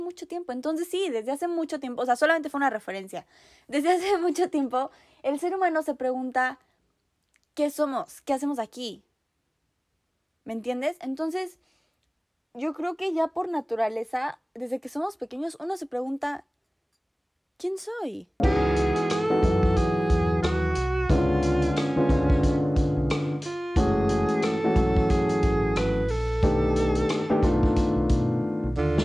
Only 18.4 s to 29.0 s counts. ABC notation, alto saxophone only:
X:1
M:4/4
L:1/8
Q:"Swing 16ths" 1/4=90
K:C#m
V:1 name="Alto saxophone"
G2 A2 G2 F2 | ^E2 C3 z2 E | G2 A2 G2 B A- | A4- A z2 ^E |]